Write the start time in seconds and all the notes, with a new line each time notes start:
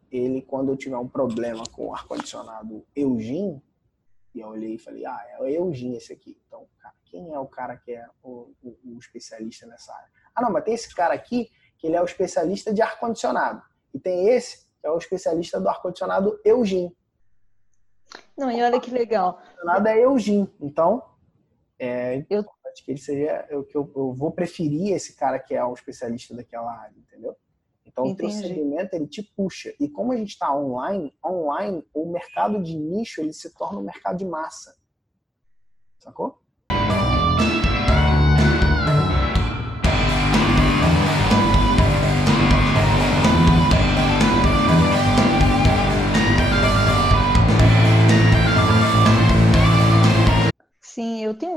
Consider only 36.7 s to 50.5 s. Already playing: G2 D3 G3 B3 D4 B4
36.89 G2 D3 G3 D4 D5, open hi-hat, cowbell
37.02 B1
37.13 E1 G2 D3 G3 D4
37.37 G2 D3 G3 D4 E5, snare, open hi-hat, cowbell
37.64 G2 D3 G3 B3 D4, kick
37.88 D2 D3 F#3 A3 D4 F#4 F#5, kick, open hi-hat, cowbell
38.12 D3 F#3 D4
38.36 D2 D3 F#3 A3 D4 F#4, snare, open hi-hat, cowbell
38.61 D2 D3 F#3 D4, kick
38.84 D3 F#3 D4 E5, open hi-hat, cowbell
38.98 F#2
39.10 C2 D3 F#3 A3 D4 F#4
39.35 kick, crash
39.83 G1 G2 D3 G3 B3 D4 G4 B4 D5, kick, crash, cowbell
40.09 open hi-hat, cowbell
40.33 B4 D5, snare, open hi-hat
40.46 G1
40.57 G2 D3 G3 B3 D4 G4 B4 D5, kick, open hi-hat, cowbell
40.82 E2 G4 A#4, open hi-hat, cowbell
40.95 G2
41.05 G2 D3 G3 G4 A#4, open hi-hat, cowbell
41.19 G1
41.30 G2 D3 G3 B4, snare, open hi-hat, cowbell
41.43 G1
41.54 kick, open hi-hat
41.77 G1 G2 D3 G3 B3 D4 G4, kick, open hi-hat, cowbell
42.03 open hi-hat, cowbell
42.26 B4 D5, snare, open hi-hat
42.40 G1
42.50 G2 D3 G3 B3 D4 G4 B4, kick, open hi-hat, cowbell
42.54 D5
42.65 snare
42.75 G1 G4 A#4, open hi-hat, cowbell
42.87 G1
42.98 G2 D3 G3 G4 A#4, open hi-hat, cowbell
43.11 E1
43.22 G2 D3 G3 B4, snare, open hi-hat, cowbell
43.35 E2
43.47 kick, open hi-hat
43.70 G1 G2 D3 G3 B3 D4 G4 B4, kick, crash, cowbell
43.96 G4, snare, open hi-hat, cowbell
44.09 A4
44.20 B4, snare, open hi-hat
44.32 G1
44.44 G2 D3 G3 B3 D4 G4 D5, kick, open hi-hat, cowbell
44.57 snare
44.68 E2 B4, open hi-hat, cowbell
44.81 G2 D5
44.92 G2 D3 G3 G4, open hi-hat, cowbell
45.06 G1
45.16 G2 D3 G3, snare, open hi-hat, cowbell
45.30 G1
45.41 kick, open hi-hat
45.65 G1 G2 D3 G3 B3 D4 G4, kick, open hi-hat, cowbell
45.89 snare, open hi-hat, cowbell
46.14 A#5, snare, open hi-hat
46.26 G1
46.38 G2 D3 G3 B3 D4 G4 G5, kick, open hi-hat, cowbell
46.52 F5, snare
46.62 G1 D5, open hi-hat, cowbell
46.75 G1 F5
46.86 F#1 G2 D3 G3 D5, open hi-hat, cowbell
47.10 G1 G2 D3 G3 B4, kick, cowbell
47.35 A1, kick
47.49 snare
47.58 A1 A2 E3 A3 C4 E4 A4 C5, kick, open hi-hat, crash, cowbell
47.84 snare, open hi-hat, cowbell
48.08 A#5, snare, open hi-hat
48.19 A1
48.32 A2 E3 A3 C4 E4 A4 G5, kick, open hi-hat, cowbell
48.46 F5, snare
48.56 F#2 D5, open hi-hat, cowbell
48.68 A2 F5
48.79 A2 E3 A3 D5, open hi-hat, cowbell
48.94 A1
49.04 A2 E3 A3 C5, snare, open hi-hat, cowbell
49.17 A1
49.29 kick, open hi-hat
49.53 A1 A2 E3 A3 C4 E4 A4 D5, kick, open hi-hat, cowbell
49.79 snare, open hi-hat, cowbell
50.03 C5, snare, open hi-hat
50.15 A1
50.25 A2 E3 A3 C4 E4 A4 A#4, kick, open hi-hat, cowbell
50.40 snare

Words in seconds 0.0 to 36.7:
ele quando eu tiver um problema com o ar condicionado Eugene, e eu olhei e falei, ah, é o Eugene esse aqui. Então, cara, quem é o cara que é o, o- o especialista nessa área? Ah, não, mas tem esse cara aqui que ele é o especialista de ar condicionado. E tem esse que é o especialista do ar condicionado Eugene. Não, e olha que legal. Nada é Eugene. Então, é Eu- importante que ele seja. Eu, que eu, eu vou preferir esse cara que é o especialista daquela área, entendeu? Então, o teu Entendi. segmento ele te puxa. E como a gente está online, online, o mercado de nicho ele se torna um mercado de massa. Sacou?